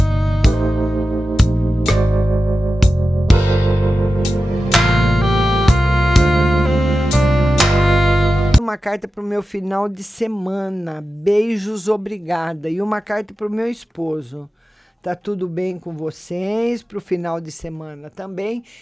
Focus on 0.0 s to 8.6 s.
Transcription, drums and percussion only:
0.44 kick medium
0.44 closed hi-hat medium
1.39 kick medium
1.39 closed hi-hat medium
1.86 cross-stick medium
1.86 closed hi-hat medium
2.83 kick medium
2.83 closed hi-hat medium
3.30 kick medium
3.30 crash medium
4.25 closed hi-hat medium
4.72 clap loud
4.72 closed hi-hat medium
5.68 kick medium
5.68 closed hi-hat medium
6.16 kick loud
6.16 closed hi-hat medium
7.11 closed hi-hat medium
7.58 clap loud
7.58 closed hi-hat medium
8.54 kick medium
8.54 closed hi-hat medium

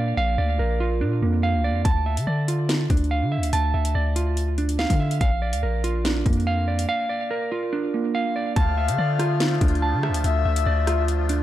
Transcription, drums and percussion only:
1.85 kick loud
1.85 closed hi-hat medium
2.17 closed hi-hat medium
2.48 closed hi-hat medium
2.69 snare loud
2.69 closed hi-hat medium
2.90 kick loud
2.90 closed hi-hat medium
2.97 closed hi-hat medium
3.04 closed hi-hat soft
3.43 closed hi-hat medium
3.53 closed hi-hat medium
3.85 closed hi-hat medium
4.16 closed hi-hat medium
4.37 closed hi-hat medium
4.58 closed hi-hat soft
4.69 closed hi-hat medium
4.79 snare loud
4.90 kick medium
4.90 closed hi-hat medium
5.11 closed hi-hat medium
5.21 kick loud
5.21 closed hi-hat medium
5.53 closed hi-hat medium
5.84 closed hi-hat medium
6.05 snare loud
6.05 closed hi-hat medium
6.26 kick loud
6.26 closed hi-hat medium
6.33 closed hi-hat medium
6.40 closed hi-hat soft
6.79 closed hi-hat medium
8.56 kick loud
8.56 closed hi-hat medium
8.88 closed hi-hat loud
9.19 cross-stick medium
9.19 closed hi-hat medium
9.40 snare loud
9.40 closed hi-hat medium
9.61 kick loud
9.61 closed hi-hat medium
9.68 closed hi-hat medium
9.75 closed hi-hat soft
10.03 cross-stick loud
10.14 closed hi-hat medium
10.24 closed hi-hat medium
10.56 closed hi-hat loud
10.87 cross-stick medium
10.87 closed hi-hat medium
11.08 closed hi-hat medium
11.29 closed hi-hat medium

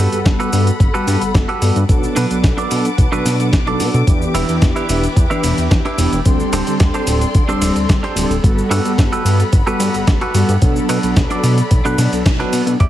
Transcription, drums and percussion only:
0.13 closed hi-hat medium
0.13 shaker soft
0.26 kick loud
0.26 snare loud
0.26 closed hi-hat medium
0.26 shaker soft
0.40 closed hi-hat soft
0.40 shaker soft
0.53 open hi-hat loud
0.53 shaker medium
0.67 closed hi-hat medium
0.67 shaker soft
0.80 kick loud
0.80 closed hi-hat medium
0.80 shaker soft
0.95 shaker soft
1.08 open hi-hat loud
1.08 shaker medium
1.22 closed hi-hat medium
1.22 shaker soft
1.35 kick loud
1.35 snare loud
1.35 closed hi-hat medium
1.35 shaker soft
1.49 closed hi-hat soft
1.62 open hi-hat loud
1.62 shaker medium
1.76 closed hi-hat medium
1.76 shaker soft
1.89 kick loud
1.89 closed hi-hat medium
1.89 shaker soft
2.03 shaker soft
2.16 open hi-hat loud
2.16 shaker medium
2.31 closed hi-hat medium
2.31 shaker soft
2.44 kick loud
2.44 snare loud
2.44 closed hi-hat medium
2.44 shaker soft
2.58 closed hi-hat soft
2.58 shaker soft
2.71 open hi-hat loud
2.71 shaker medium
2.85 closed hi-hat medium
2.85 shaker soft
2.98 kick loud
2.98 closed hi-hat medium
2.98 shaker soft
3.13 shaker soft
3.26 snare soft
3.26 open hi-hat loud
3.26 shaker medium
3.40 closed hi-hat soft
3.40 shaker soft
3.53 kick loud
3.53 snare loud
3.53 closed hi-hat medium
3.53 shaker soft
3.67 closed hi-hat soft
3.80 open hi-hat loud
3.80 shaker medium
3.94 closed hi-hat soft
3.94 shaker soft
4.07 kick loud
4.07 closed hi-hat medium
4.07 shaker soft
4.22 shaker soft
4.35 open hi-hat loud
4.35 ride medium
4.35 shaker medium
4.49 closed hi-hat soft
4.49 shaker soft
4.62 kick loud
4.62 snare loud
4.62 closed hi-hat medium
4.62 shaker soft
4.76 closed hi-hat soft
4.76 shaker soft
4.89 open hi-hat medium
4.89 ride medium
4.89 shaker medium
5.04 closed hi-hat medium
5.04 shaker soft
5.16 kick loud
5.16 closed hi-hat medium
5.16 shaker soft
5.31 shaker soft
5.44 open hi-hat loud
5.44 ride medium
5.44 shaker medium
5.58 closed hi-hat medium
5.58 shaker soft
5.71 kick loud
5.71 snare loud
5.71 closed hi-hat medium
5.71 shaker soft
5.85 closed hi-hat soft
5.98 open hi-hat medium
5.98 ride medium
5.98 shaker medium
6.13 closed hi-hat soft
6.13 shaker soft
6.25 kick loud
6.25 closed hi-hat medium
6.25 shaker soft
6.40 shaker soft
6.53 open hi-hat loud
6.53 ride medium
6.53 shaker medium
6.67 closed hi-hat medium
6.67 shaker soft
6.80 kick loud
6.80 snare loud
6.80 closed hi-hat medium
6.80 shaker soft
6.94 closed hi-hat soft
6.94 shaker soft
7.07 open hi-hat medium
7.07 ride medium
7.07 shaker medium
7.21 closed hi-hat medium
7.21 shaker soft
7.35 kick loud
7.35 closed hi-hat medium
7.35 shaker soft
7.49 shaker soft
7.62 snare soft
7.62 open hi-hat loud
7.62 ride medium
7.62 shaker medium
7.76 closed hi-hat medium
7.76 shaker soft
7.89 kick loud
7.89 snare loud
7.89 closed hi-hat medium
7.89 shaker soft
8.04 closed hi-hat soft
8.17 open hi-hat medium
8.17 ride medium
8.17 shaker medium
8.31 closed hi-hat medium
8.31 shaker soft
8.44 kick loud
8.44 closed hi-hat medium
8.44 shaker soft
8.58 shaker soft
8.71 open hi-hat loud
8.71 ride medium
8.71 shaker medium
8.85 closed hi-hat medium
8.85 shaker soft
8.98 kick loud
8.98 snare loud
8.98 closed hi-hat medium
8.98 shaker soft
9.13 closed hi-hat soft
9.13 shaker soft
9.26 open hi-hat medium
9.26 ride medium
9.26 shaker medium
9.40 closed hi-hat medium
9.40 shaker soft
9.53 kick loud
9.53 closed hi-hat medium
9.53 shaker soft
9.67 shaker soft
9.80 open hi-hat loud
9.80 ride medium
9.80 shaker medium
9.94 closed hi-hat medium
9.94 shaker soft
10.07 kick loud
10.07 snare loud
10.07 closed hi-hat medium
10.07 shaker soft
10.21 closed hi-hat soft
10.35 open hi-hat medium
10.35 ride medium
10.35 shaker medium
10.49 closed hi-hat medium
10.49 shaker soft
10.62 kick loud
10.62 closed hi-hat medium
10.62 shaker soft
10.76 shaker soft
10.89 open hi-hat loud
10.89 ride medium
10.89 shaker medium
11.03 closed hi-hat medium
11.03 shaker soft
11.16 kick loud
11.16 snare loud
11.16 closed hi-hat medium
11.16 shaker soft
11.30 closed hi-hat soft
11.30 shaker soft
11.44 open hi-hat medium
11.44 ride medium
11.44 shaker medium
11.58 closed hi-hat medium
11.58 shaker soft
11.71 kick loud
11.71 closed hi-hat medium
11.71 shaker soft
11.85 shaker soft
11.98 snare soft
11.98 open hi-hat loud
11.98 ride medium
11.98 shaker medium
12.13 closed hi-hat medium
12.13 shaker soft
12.26 kick loud
12.26 snare loud
12.26 closed hi-hat medium
12.26 shaker soft
12.40 closed hi-hat soft
12.53 open hi-hat medium
12.53 ride medium
12.53 shaker medium
12.67 closed hi-hat medium
12.67 shaker soft
12.80 kick loud
12.80 closed hi-hat medium

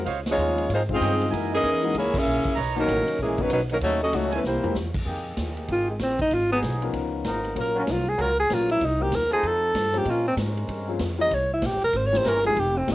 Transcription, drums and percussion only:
0.06 kick soft
0.06 ride medium
0.26 snare medium
0.26 ride medium
0.38 hi-hat pedal medium
0.58 ride soft
0.70 kick soft
0.70 ride medium
0.89 kick soft
1.01 kick soft
1.01 hi-hat pedal medium
1.01 ride medium
1.21 ride medium
1.33 kick soft
1.33 ride medium
1.64 kick soft
1.64 hi-hat pedal medium
1.64 ride medium
1.83 ride soft
1.95 kick soft
1.95 ride medium
2.14 kick medium
2.14 crash medium
2.26 hi-hat pedal medium
2.45 kick medium
2.45 ride soft
2.57 kick soft
2.57 ride medium
2.88 kick soft
2.88 hi-hat pedal medium
2.88 ride medium
3.08 ride medium
3.19 kick soft
3.38 kick medium
3.38 ride medium
3.50 kick soft
3.50 hi-hat pedal medium
3.50 ride medium
3.69 ride medium
3.81 kick soft
3.81 ride medium
4.13 kick soft
4.13 hi-hat pedal medium
4.13 ride medium
4.32 ride medium
4.44 snare soft
4.63 floor tom medium
4.75 snare medium
4.75 hi-hat pedal medium
4.94 kick medium
4.94 crash medium
5.06 kick soft
5.37 kick soft
5.37 snare medium
5.37 hi-hat pedal soft
5.37 ride medium
5.57 ride soft
5.68 kick soft
5.68 ride medium
5.99 kick soft
5.99 snare medium
5.99 hi-hat pedal medium
5.99 ride medium
6.19 kick medium
6.19 ride soft
6.31 kick soft
6.31 ride medium
6.62 kick soft
6.62 snare medium
6.62 hi-hat pedal medium
6.62 ride medium
6.82 ride soft
6.93 kick soft
6.93 ride medium
7.24 kick soft
7.24 snare medium
7.24 hi-hat pedal medium
7.24 ride medium
7.44 ride soft
7.56 kick soft
7.56 ride medium
7.87 kick soft
7.87 snare medium
7.87 hi-hat pedal medium
7.87 ride medium
8.18 kick soft
8.18 ride medium
8.50 kick soft
8.50 snare medium
8.50 hi-hat pedal medium
8.50 ride medium
8.69 ride soft
8.81 kick soft
8.81 ride medium
9.12 kick soft
9.12 snare medium
9.12 hi-hat pedal medium
9.12 ride medium
9.32 ride soft
9.43 kick soft
9.43 ride medium
9.74 kick soft
9.74 snare medium
9.74 hi-hat pedal medium
9.74 ride medium
9.94 ride soft
10.05 kick soft
10.05 ride medium
10.37 kick soft
10.37 snare medium
10.37 hi-hat pedal medium
10.37 ride medium
10.57 ride soft
10.68 kick soft
10.68 ride medium
10.99 kick soft
10.99 snare medium
10.99 hi-hat pedal medium
10.99 ride medium
11.31 kick soft
11.31 ride medium
11.62 kick soft
11.62 snare medium
11.62 hi-hat pedal medium
11.62 ride medium
11.81 ride soft
11.93 kick soft
11.93 ride medium
12.13 snare medium
12.25 kick soft
12.25 snare medium
12.25 hi-hat pedal medium
12.25 ride medium
12.44 ride soft
12.56 kick soft
12.56 ride medium
12.88 kick soft
12.88 snare medium
12.88 hi-hat pedal medium
12.88 ride medium

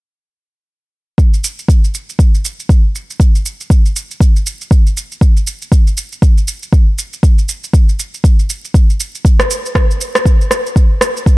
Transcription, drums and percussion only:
1.18 kick loud
1.18 shaker soft
1.34 shaker soft
1.44 shaker medium
1.59 shaker soft
1.68 kick loud
1.68 shaker soft
1.84 shaker soft
1.94 shaker medium
2.09 shaker soft
2.19 kick loud
2.19 shaker soft
2.35 shaker soft
2.45 shaker medium
2.60 shaker soft
2.69 kick loud
2.69 shaker soft
2.95 shaker medium
3.10 shaker soft
3.20 kick loud
3.20 shaker medium
3.35 shaker soft
3.46 shaker medium
3.61 shaker soft
3.70 kick loud
3.70 shaker medium
3.86 shaker soft
3.96 shaker medium
4.11 shaker soft
4.20 kick loud
4.20 shaker medium
4.36 shaker soft
4.47 shaker medium
4.61 shaker soft
4.71 kick loud
4.71 shaker soft
4.87 shaker soft
4.97 shaker medium
5.12 shaker soft
5.21 kick loud
5.21 shaker medium
5.37 shaker soft
5.47 shaker medium
5.62 shaker soft
5.72 kick loud
5.72 shaker medium
5.87 shaker soft
5.97 shaker medium
6.12 shaker soft
6.22 kick loud
6.22 shaker medium
6.38 shaker soft
6.48 shaker medium
6.63 shaker soft
6.73 kick loud
6.73 shaker medium
6.98 shaker medium
7.13 shaker soft
7.23 kick loud
7.23 shaker soft
7.38 shaker soft
7.49 shaker medium
7.64 shaker soft
7.73 kick loud
7.73 shaker medium
7.89 shaker soft
7.99 shaker medium
8.14 shaker soft
8.24 kick loud
8.24 shaker medium
8.39 shaker soft
8.50 shaker medium
8.65 shaker soft
8.74 kick loud
8.74 shaker soft
8.90 shaker soft
9.00 shaker medium
9.15 shaker soft
9.25 kick loud
9.25 shaker medium
9.40 cross-stick medium
9.40 shaker soft
9.51 shaker medium
9.66 shaker soft
9.75 kick loud
9.75 cross-stick medium
9.75 shaker soft
9.91 shaker soft
10.01 shaker medium
10.15 cross-stick medium
10.15 shaker soft
10.26 kick loud
10.26 shaker medium
10.41 shaker soft
10.51 cross-stick medium
10.51 shaker medium
10.66 shaker soft
10.76 kick loud
10.76 shaker medium
11.01 cross-stick medium
11.01 shaker medium
11.17 shaker soft
11.26 kick loud
11.26 shaker soft

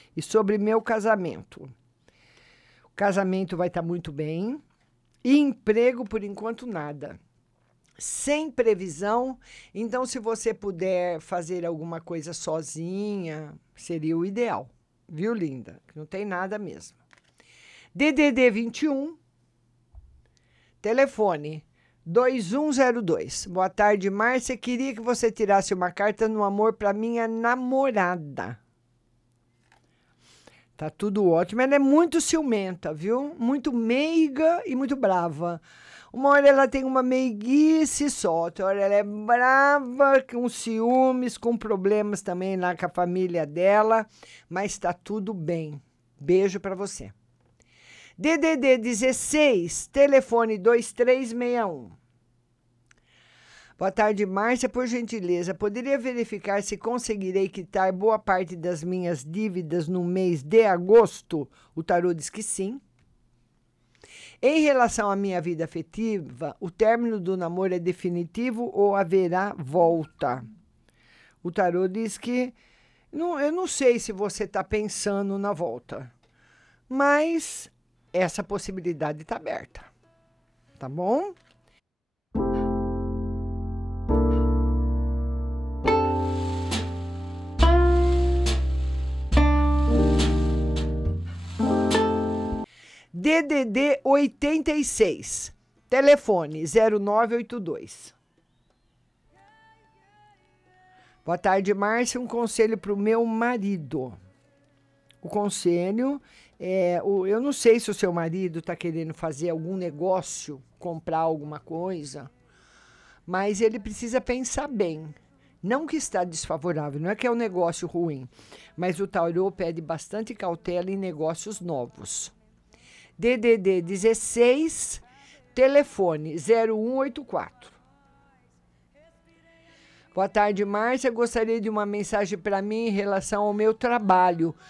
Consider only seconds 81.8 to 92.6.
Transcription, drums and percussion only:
85.84 brush sweep soft
86.71 snare soft
86.71 hi-hat pedal soft
87.59 brush sweep soft
87.59 snare soft
88.46 snare soft
88.46 hi-hat pedal soft
89.32 brush sweep soft
89.32 snare soft
90.18 snare soft
90.18 hi-hat pedal soft
90.76 snare soft
91.06 brush sweep soft
91.90 snare soft
91.90 hi-hat pedal soft

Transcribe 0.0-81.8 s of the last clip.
e sobre meu casamento. O casamento vai estar muito bem e emprego, por enquanto, nada. Sem previsão, então, se você puder fazer alguma coisa sozinha, seria o ideal, viu, linda? Não tem nada mesmo. DDD 21, telefone 2102. Boa tarde, Márcia. Queria que você tirasse uma carta no amor para minha namorada. Tá tudo ótimo. Ela é muito ciumenta, viu? Muito meiga e muito brava. Uma hora ela tem uma meiguice só, outra hora ela é brava, com ciúmes, com problemas também lá com a família dela, mas tá tudo bem. Beijo para você. DDD 16, telefone 2361. Boa tarde, Márcia. Por gentileza, poderia verificar se conseguirei quitar boa parte das minhas dívidas no mês de agosto? O tarô diz que sim. Em relação à minha vida afetiva, o término do namoro é definitivo ou haverá volta? O tarô diz que não, eu não sei se você está pensando na volta, mas essa possibilidade está aberta. Tá bom?